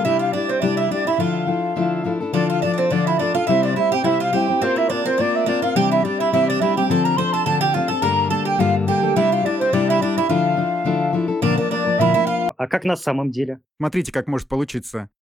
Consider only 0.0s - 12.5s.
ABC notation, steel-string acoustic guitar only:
X:1
M:4/4
L:1/8
Q:"Swing" 1/4=211
K:Dm
V:1 name="Steel-string acoustic guitar"
[C,G,DEG]2 [G,DEG]2 [C,G,DEG]2 [G,DEG] [DEG] | [D,F,DEA]2 [F,DEA]2 [D,F,DEA]2 [F,DEA] [DEA] | [D,F,DFA]2 [F,DFA]2 [D,F,DFA]2 [F,DFA] [DFA] | [C,G,CEc]2 [G,CEc] [CEc] [C,G,CEc]2 [G,CEc] [CEc] |
[B,CFB]2 [B,CFB] [CFB] [B,CFB]2 [B,CFB] [CFB] | [C,E,G,CDG]2 [G,CDG]2 [C,E,G,CDG]2 [G,CDG] [G,CDG] | [D,F,CDA]2 [F,CDA]2 [D,F,CDA]2 [F,CDA] [CDA] | [G,,D,G,B,DA]2 [G,B,DA]2 [G,,D,G,B,DA]2 [G,B,DA] [G,B,DA] |
[C,G,DEG]2 [G,DEG]2 [C,G,DEG]2 [G,DEG] [DEG] | [D,F,DEA]2 [F,DEA]2 [D,F,DEA]2 [F,DEA] [DEA] | [B,,D,F,B,DB] [F,B,DB] [F,B,DB] [F,B,DB] [B,,D,F,B,DB] [F,B,DB]3 |]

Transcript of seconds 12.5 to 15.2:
А как на самом деле? Смотрите, как может получиться.